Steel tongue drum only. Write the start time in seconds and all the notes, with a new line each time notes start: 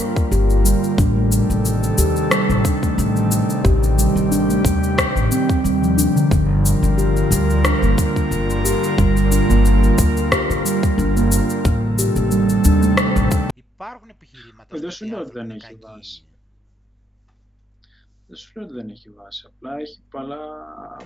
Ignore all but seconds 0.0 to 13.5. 0.32 G4
0.65 G3
0.98 D4
1.16 A3
1.98 G4
2.32 G3
2.65 D4
2.83 A3
3.64 G4
3.98 G3
4.31 D4
4.50 A3
5.32 C4
5.65 G3
5.83 F3
5.98 D4
6.16 D3
6.98 G4
7.31 G3
7.65 D4
7.83 A#3
8.65 G4
8.98 G3
9.32 D4
9.50 A#3
10.32 G4
10.65 G3
10.99 D4
11.17 A#3
11.99 G4
12.32 G3
12.65 D4
12.83 A3